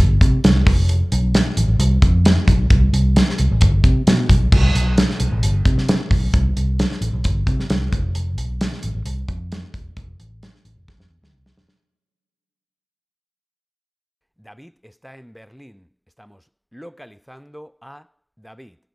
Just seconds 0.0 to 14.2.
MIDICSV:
0, 0, Header, 1, 3, 480
1, 0, Start_track
1, 0, Key_signature, 0, "major"
1, 0, Tempo, 453858
1, 945, Time_signature, 4, 2, 24, 8
1, 15025, End_track
2, 0, Start_track
2, 0, Title_t, "Fingered electric bass"
2, 0, Program_c, 0, 33
2, 0, Note_on_c, 0, 31, 103
2, 172, Note_off_c, 0, 31, 0
2, 224, Note_on_c, 0, 48, 92
2, 407, Note_off_c, 0, 48, 0
2, 470, Note_on_c, 0, 36, 89
2, 650, Note_off_c, 0, 36, 0
2, 704, Note_on_c, 0, 29, 102
2, 1069, Note_off_c, 0, 29, 0
2, 1185, Note_on_c, 0, 35, 98
2, 1458, Note_off_c, 0, 35, 0
2, 1661, Note_on_c, 0, 33, 93
2, 1753, Note_off_c, 0, 33, 0
2, 1779, Note_on_c, 0, 33, 83
2, 1872, Note_off_c, 0, 33, 0
2, 1895, Note_on_c, 0, 36, 92
2, 2080, Note_off_c, 0, 36, 0
2, 2139, Note_on_c, 0, 41, 97
2, 2505, Note_off_c, 0, 41, 0
2, 2622, Note_on_c, 0, 35, 97
2, 2805, Note_off_c, 0, 35, 0
2, 2861, Note_on_c, 0, 36, 103
2, 3044, Note_off_c, 0, 36, 0
2, 3099, Note_on_c, 0, 36, 97
2, 3373, Note_off_c, 0, 36, 0
2, 3589, Note_on_c, 0, 36, 87
2, 3678, Note_off_c, 0, 36, 0
2, 3715, Note_on_c, 0, 33, 86
2, 3802, Note_off_c, 0, 33, 0
2, 3826, Note_on_c, 0, 31, 84
2, 4007, Note_off_c, 0, 31, 0
2, 4058, Note_on_c, 0, 48, 94
2, 4242, Note_off_c, 0, 48, 0
2, 4308, Note_on_c, 0, 47, 92
2, 4488, Note_off_c, 0, 47, 0
2, 4543, Note_on_c, 0, 35, 84
2, 4725, Note_off_c, 0, 35, 0
2, 4785, Note_on_c, 0, 36, 99
2, 4966, Note_off_c, 0, 36, 0
2, 5023, Note_on_c, 0, 35, 92
2, 5296, Note_off_c, 0, 35, 0
2, 5503, Note_on_c, 0, 35, 96
2, 5593, Note_off_c, 0, 35, 0
2, 5624, Note_on_c, 0, 33, 84
2, 5714, Note_off_c, 0, 33, 0
2, 5737, Note_on_c, 0, 31, 95
2, 5920, Note_off_c, 0, 31, 0
2, 5981, Note_on_c, 0, 48, 99
2, 6345, Note_off_c, 0, 48, 0
2, 6461, Note_on_c, 0, 35, 91
2, 6643, Note_off_c, 0, 35, 0
2, 6701, Note_on_c, 0, 36, 102
2, 6883, Note_off_c, 0, 36, 0
2, 6945, Note_on_c, 0, 36, 94
2, 7217, Note_off_c, 0, 36, 0
2, 7415, Note_on_c, 0, 33, 89
2, 7508, Note_off_c, 0, 33, 0
2, 7542, Note_on_c, 0, 35, 89
2, 7633, Note_off_c, 0, 35, 0
2, 7669, Note_on_c, 0, 31, 94
2, 7848, Note_off_c, 0, 31, 0
2, 7895, Note_on_c, 0, 48, 100
2, 8080, Note_off_c, 0, 48, 0
2, 8145, Note_on_c, 0, 36, 85
2, 8326, Note_off_c, 0, 36, 0
2, 8383, Note_on_c, 0, 29, 97
2, 8865, Note_off_c, 0, 29, 0
2, 8865, Note_on_c, 0, 35, 89
2, 9137, Note_off_c, 0, 35, 0
2, 9347, Note_on_c, 0, 33, 87
2, 9437, Note_off_c, 0, 33, 0
2, 9463, Note_on_c, 0, 33, 73
2, 9554, Note_off_c, 0, 33, 0
2, 9574, Note_on_c, 0, 36, 89
2, 9760, Note_off_c, 0, 36, 0
2, 9819, Note_on_c, 0, 41, 92
2, 10185, Note_off_c, 0, 41, 0
2, 10300, Note_on_c, 0, 28, 90
2, 10484, Note_off_c, 0, 28, 0
2, 10544, Note_on_c, 0, 29, 95
2, 10726, Note_off_c, 0, 29, 0
2, 10783, Note_on_c, 0, 33, 84
2, 11057, Note_off_c, 0, 33, 0
2, 11263, Note_on_c, 0, 33, 89
2, 11355, Note_off_c, 0, 33, 0
2, 11380, Note_on_c, 0, 29, 78
2, 11473, Note_off_c, 0, 29, 0
2, 11619, Note_on_c, 0, 41, 88
2, 11713, Note_off_c, 0, 41, 0
2, 11742, Note_on_c, 0, 40, 83
2, 11834, Note_off_c, 0, 40, 0
2, 11865, Note_on_c, 0, 38, 78
2, 11957, Note_off_c, 0, 38, 0
2, 11987, Note_on_c, 0, 36, 91
2, 12169, Note_off_c, 0, 36, 0
2, 12225, Note_on_c, 0, 28, 89
2, 12317, Note_off_c, 0, 28, 0
2, 15025, End_track
3, 0, Start_track
3, 0, Title_t, "Drums"
3, 223, Note_on_c, 9, 36, 81
3, 234, Note_on_c, 9, 42, 60
3, 329, Note_off_c, 9, 36, 0
3, 340, Note_off_c, 9, 42, 0
3, 466, Note_on_c, 9, 42, 85
3, 473, Note_on_c, 9, 38, 118
3, 571, Note_off_c, 9, 42, 0
3, 579, Note_off_c, 9, 38, 0
3, 705, Note_on_c, 9, 36, 105
3, 716, Note_on_c, 9, 46, 55
3, 811, Note_off_c, 9, 36, 0
3, 822, Note_off_c, 9, 46, 0
3, 943, Note_on_c, 9, 42, 74
3, 1049, Note_off_c, 9, 42, 0
3, 1183, Note_on_c, 9, 42, 77
3, 1289, Note_off_c, 9, 42, 0
3, 1423, Note_on_c, 9, 42, 84
3, 1428, Note_on_c, 9, 38, 100
3, 1528, Note_off_c, 9, 42, 0
3, 1533, Note_off_c, 9, 38, 0
3, 1661, Note_on_c, 9, 42, 68
3, 1766, Note_off_c, 9, 42, 0
3, 1900, Note_on_c, 9, 42, 93
3, 2006, Note_off_c, 9, 42, 0
3, 2139, Note_on_c, 9, 36, 88
3, 2143, Note_on_c, 9, 42, 61
3, 2245, Note_off_c, 9, 36, 0
3, 2249, Note_off_c, 9, 42, 0
3, 2384, Note_on_c, 9, 42, 87
3, 2391, Note_on_c, 9, 38, 126
3, 2489, Note_off_c, 9, 42, 0
3, 2497, Note_off_c, 9, 38, 0
3, 2620, Note_on_c, 9, 36, 94
3, 2630, Note_on_c, 9, 42, 74
3, 2725, Note_off_c, 9, 36, 0
3, 2735, Note_off_c, 9, 42, 0
3, 2859, Note_on_c, 9, 42, 75
3, 2861, Note_on_c, 9, 36, 116
3, 2964, Note_off_c, 9, 42, 0
3, 2967, Note_off_c, 9, 36, 0
3, 3106, Note_on_c, 9, 42, 77
3, 3211, Note_off_c, 9, 42, 0
3, 3345, Note_on_c, 9, 42, 89
3, 3350, Note_on_c, 9, 38, 98
3, 3451, Note_off_c, 9, 42, 0
3, 3455, Note_off_c, 9, 38, 0
3, 3479, Note_on_c, 9, 38, 33
3, 3579, Note_on_c, 9, 42, 70
3, 3585, Note_off_c, 9, 38, 0
3, 3685, Note_off_c, 9, 42, 0
3, 3816, Note_on_c, 9, 42, 90
3, 3827, Note_on_c, 9, 36, 87
3, 3922, Note_off_c, 9, 42, 0
3, 3933, Note_off_c, 9, 36, 0
3, 4060, Note_on_c, 9, 36, 83
3, 4068, Note_on_c, 9, 42, 54
3, 4166, Note_off_c, 9, 36, 0
3, 4174, Note_off_c, 9, 42, 0
3, 4304, Note_on_c, 9, 42, 86
3, 4312, Note_on_c, 9, 38, 124
3, 4410, Note_off_c, 9, 42, 0
3, 4418, Note_off_c, 9, 38, 0
3, 4542, Note_on_c, 9, 36, 92
3, 4552, Note_on_c, 9, 42, 78
3, 4648, Note_off_c, 9, 36, 0
3, 4658, Note_off_c, 9, 42, 0
3, 4784, Note_on_c, 9, 36, 109
3, 4785, Note_on_c, 9, 49, 92
3, 4890, Note_off_c, 9, 36, 0
3, 4891, Note_off_c, 9, 49, 0
3, 5028, Note_on_c, 9, 42, 81
3, 5134, Note_off_c, 9, 42, 0
3, 5262, Note_on_c, 9, 42, 86
3, 5267, Note_on_c, 9, 38, 104
3, 5368, Note_off_c, 9, 42, 0
3, 5373, Note_off_c, 9, 38, 0
3, 5392, Note_on_c, 9, 38, 33
3, 5496, Note_on_c, 9, 42, 67
3, 5498, Note_off_c, 9, 38, 0
3, 5602, Note_off_c, 9, 42, 0
3, 5742, Note_on_c, 9, 42, 92
3, 5848, Note_off_c, 9, 42, 0
3, 5980, Note_on_c, 9, 36, 80
3, 5987, Note_on_c, 9, 42, 60
3, 6086, Note_off_c, 9, 36, 0
3, 6093, Note_off_c, 9, 42, 0
3, 6112, Note_on_c, 9, 38, 37
3, 6218, Note_off_c, 9, 38, 0
3, 6224, Note_on_c, 9, 42, 83
3, 6232, Note_on_c, 9, 38, 120
3, 6330, Note_off_c, 9, 42, 0
3, 6338, Note_off_c, 9, 38, 0
3, 6460, Note_on_c, 9, 36, 94
3, 6470, Note_on_c, 9, 46, 54
3, 6566, Note_off_c, 9, 36, 0
3, 6576, Note_off_c, 9, 46, 0
3, 6701, Note_on_c, 9, 42, 73
3, 6703, Note_on_c, 9, 36, 110
3, 6807, Note_off_c, 9, 42, 0
3, 6808, Note_off_c, 9, 36, 0
3, 6946, Note_on_c, 9, 42, 75
3, 7051, Note_off_c, 9, 42, 0
3, 7185, Note_on_c, 9, 42, 81
3, 7190, Note_on_c, 9, 38, 99
3, 7291, Note_off_c, 9, 42, 0
3, 7296, Note_off_c, 9, 38, 0
3, 7314, Note_on_c, 9, 38, 31
3, 7420, Note_off_c, 9, 38, 0
3, 7422, Note_on_c, 9, 42, 67
3, 7527, Note_off_c, 9, 42, 0
3, 7659, Note_on_c, 9, 42, 88
3, 7668, Note_on_c, 9, 36, 86
3, 7765, Note_off_c, 9, 42, 0
3, 7774, Note_off_c, 9, 36, 0
3, 7899, Note_on_c, 9, 36, 84
3, 7902, Note_on_c, 9, 42, 58
3, 8005, Note_off_c, 9, 36, 0
3, 8008, Note_off_c, 9, 42, 0
3, 8033, Note_on_c, 9, 38, 38
3, 8138, Note_off_c, 9, 38, 0
3, 8141, Note_on_c, 9, 42, 87
3, 8148, Note_on_c, 9, 38, 120
3, 8246, Note_off_c, 9, 42, 0
3, 8254, Note_off_c, 9, 38, 0
3, 8382, Note_on_c, 9, 36, 108
3, 8388, Note_on_c, 9, 42, 77
3, 8488, Note_off_c, 9, 36, 0
3, 8494, Note_off_c, 9, 42, 0
3, 8620, Note_on_c, 9, 42, 73
3, 8725, Note_off_c, 9, 42, 0
3, 8861, Note_on_c, 9, 42, 72
3, 8967, Note_off_c, 9, 42, 0
3, 9104, Note_on_c, 9, 42, 86
3, 9109, Note_on_c, 9, 38, 100
3, 9210, Note_off_c, 9, 42, 0
3, 9215, Note_off_c, 9, 38, 0
3, 9231, Note_on_c, 9, 38, 34
3, 9335, Note_on_c, 9, 42, 68
3, 9336, Note_off_c, 9, 38, 0
3, 9441, Note_off_c, 9, 42, 0
3, 9577, Note_on_c, 9, 42, 88
3, 9683, Note_off_c, 9, 42, 0
3, 9820, Note_on_c, 9, 36, 78
3, 9824, Note_on_c, 9, 42, 56
3, 9925, Note_off_c, 9, 36, 0
3, 9930, Note_off_c, 9, 42, 0
3, 10065, Note_on_c, 9, 42, 88
3, 10073, Note_on_c, 9, 38, 113
3, 10171, Note_off_c, 9, 42, 0
3, 10179, Note_off_c, 9, 38, 0
3, 10301, Note_on_c, 9, 36, 88
3, 10310, Note_on_c, 9, 42, 75
3, 10407, Note_off_c, 9, 36, 0
3, 10416, Note_off_c, 9, 42, 0
3, 10541, Note_on_c, 9, 42, 74
3, 10542, Note_on_c, 9, 36, 105
3, 10647, Note_off_c, 9, 42, 0
3, 10648, Note_off_c, 9, 36, 0
3, 10784, Note_on_c, 9, 42, 72
3, 10890, Note_off_c, 9, 42, 0
3, 11027, Note_on_c, 9, 42, 79
3, 11032, Note_on_c, 9, 38, 96
3, 11133, Note_off_c, 9, 42, 0
3, 11138, Note_off_c, 9, 38, 0
3, 11160, Note_on_c, 9, 38, 31
3, 11265, Note_off_c, 9, 38, 0
3, 11265, Note_on_c, 9, 42, 67
3, 11371, Note_off_c, 9, 42, 0
3, 11510, Note_on_c, 9, 36, 88
3, 11515, Note_on_c, 9, 38, 52
3, 11616, Note_off_c, 9, 36, 0
3, 11621, Note_off_c, 9, 38, 0
3, 11637, Note_on_c, 9, 38, 55
3, 11743, Note_off_c, 9, 38, 0
3, 11884, Note_on_c, 9, 38, 65
3, 11989, Note_off_c, 9, 38, 0
3, 12122, Note_on_c, 9, 38, 80
3, 12227, Note_off_c, 9, 38, 0
3, 12242, Note_on_c, 9, 38, 95
3, 12348, Note_off_c, 9, 38, 0
3, 12358, Note_on_c, 9, 38, 82
3, 12464, Note_off_c, 9, 38, 0
3, 15025, End_track
0, 0, End_of_file